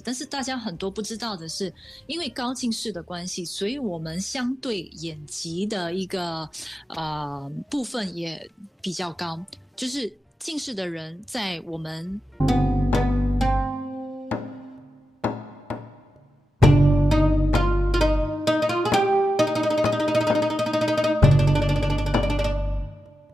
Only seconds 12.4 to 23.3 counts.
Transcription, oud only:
12.48 12.93 B3 medium
12.95 13.37 B3 medium
13.41 14.75 C4 medium
16.64 17.10 D4 medium
17.11 17.53 D#4 medium
17.55 17.93 F4 medium
17.94 18.00 F4 medium
18.01 18.46 D#4 medium
18.47 18.61 D#4 medium
18.62 18.69 D#4 medium
18.69 18.85 F4 medium
18.85 18.92 G#4 medium
18.94 19.36 G4 loud
19.39 19.46 D#4 medium
19.47 19.54 D#4 medium
19.55 19.62 D#4 medium
19.63 19.69 D#4 medium
19.70 19.76 D#4 medium
19.78 19.84 D#4 medium
19.85 19.91 D#4 medium
19.92 19.98 D#4 medium
20.00 20.07 D#4 medium
20.08 20.13 D#4 medium
20.15 20.19 D#4 medium
20.21 20.26 D#4 medium
20.27 20.34 D#4 medium
20.35 20.41 D#4 medium
20.42 20.49 D#4 medium
20.50 20.58 D#4 soft
20.59 20.65 D#4 medium
20.66 20.72 D#4 medium
20.73 20.80 D#4 medium
20.81 20.87 D#4 medium
20.88 20.96 D#4 medium
20.97 21.03 D#4 medium
21.04 21.11 D#4 medium
21.24 21.30 D4 medium
21.31 21.38 D4 medium
21.39 21.45 D4 medium
21.47 21.53 D4 medium
21.55 21.61 D4 medium
21.62 21.68 D4 soft
21.69 21.75 D4 medium
21.76 21.81 D4 soft
21.83 21.89 D4 medium
21.90 21.97 D4 soft
21.98 22.05 D4 soft
22.06 22.12 D4 soft
22.14 22.20 D4 medium
22.23 22.28 D4 soft
22.30 22.35 D4 soft
22.39 22.43 D4 soft
22.44 22.50 D4 medium

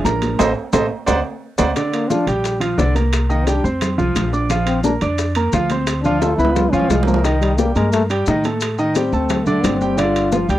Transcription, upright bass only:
0.05 0.37 A1 loud
0.40 0.52 A1 loud
0.73 0.86 A1 loud
1.08 1.20 D2 loud
1.59 1.72 D2 loud
2.27 2.75 A#1 medium
2.78 3.58 C2 medium
3.64 3.96 F2 medium
3.99 4.15 C2 medium
4.16 4.96 A#1 loud
5.02 5.50 F2 loud
5.53 6.33 D2 medium
6.38 6.70 C#2 medium
6.73 6.89 C#2 medium
6.90 7.70 C2 medium
7.75 8.23 G2 medium
8.27 9.07 A2 medium
9.12 9.60 D2 medium
9.64 10.44 G1 medium
10.49 10.59 D2 loud

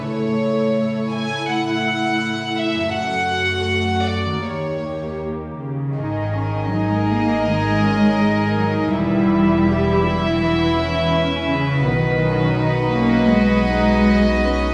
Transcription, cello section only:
0.03 2.89 A2 medium
2.92 4.40 F#2 medium
4.42 5.56 D#2 soft
5.59 5.95 C#3 soft
5.96 6.71 D#3 medium
6.71 6.90 F#3 medium
6.91 7.09 G#3 medium
7.09 7.46 A#3 medium
7.47 8.56 G#3 medium
8.57 8.93 F#3 medium
8.93 10.37 G3 medium
10.40 11.12 E3 medium
11.49 11.82 C#3 medium
11.85 12.95 D#3 medium
12.94 13.30 A#3 medium
13.31 14.74 G#3 medium

